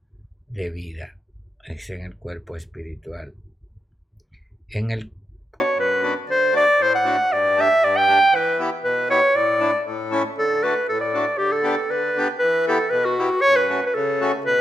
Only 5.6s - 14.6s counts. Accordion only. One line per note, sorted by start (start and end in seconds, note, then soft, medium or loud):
5.75 6.14 F#2 medium
6.03 6.14 B3 soft
6.03 6.14 D4 soft
6.03 6.14 F#4 medium
6.27 6.66 D3 soft
6.53 6.65 A3 medium
6.53 6.65 D4 soft
6.53 6.65 F#4 medium
6.78 7.17 A2 medium
7.05 7.17 A3 soft
7.05 7.16 D4 soft
7.05 7.17 F#4 medium
7.30 7.68 G2 soft
7.56 7.68 A3 medium
7.56 7.68 D4 medium
7.56 7.68 G4 medium
7.81 8.19 G2 medium
8.08 8.19 A3 medium
8.08 8.19 D4 soft
8.08 8.19 G4 medium
8.32 8.70 E3 medium
8.59 8.69 B3 medium
8.59 8.70 E4 medium
8.59 8.70 G4 medium
8.84 9.21 B2 medium
9.10 9.20 B3 medium
9.10 9.20 E4 medium
9.10 9.21 G4 medium
9.34 9.72 A2 medium
9.60 9.71 A3 medium
9.60 9.71 D4 soft
9.60 9.71 E4 medium
9.86 10.24 A2 medium
10.11 10.22 A3 medium
10.11 10.23 C#4 medium
10.11 10.23 E4 medium
10.38 10.76 D3 medium
10.63 10.74 A3 medium
10.63 10.74 D4 medium
10.63 10.74 F#4 medium
10.89 11.26 A2 medium
11.14 11.25 A3 medium
11.14 11.25 D4 medium
11.14 11.25 F#4 medium
11.38 11.77 D3 medium
11.63 11.75 B3 medium
11.63 11.75 D4 medium
11.63 11.75 G4 medium
11.89 12.28 D3 medium
12.18 12.28 B3 medium
12.18 12.28 D4 medium
12.18 12.28 G4 medium
12.41 12.79 E3 medium
12.68 12.78 B3 medium
12.68 12.78 E4 medium
12.68 12.78 G4 medium
12.91 13.29 B2 medium
13.19 13.29 B3 medium
13.19 13.29 E4 medium
13.19 13.30 G4 medium
13.44 13.82 F#2 medium
13.69 13.80 A3 soft
13.69 13.80 C#4 medium
13.69 13.81 F#4 medium
13.96 14.33 C#3 medium
14.21 14.32 A3 medium
14.21 14.32 C#4 soft
14.21 14.32 F#4 medium
14.46 14.61 B2 medium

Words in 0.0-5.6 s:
de vida, es en el cuerpo espiritual. En el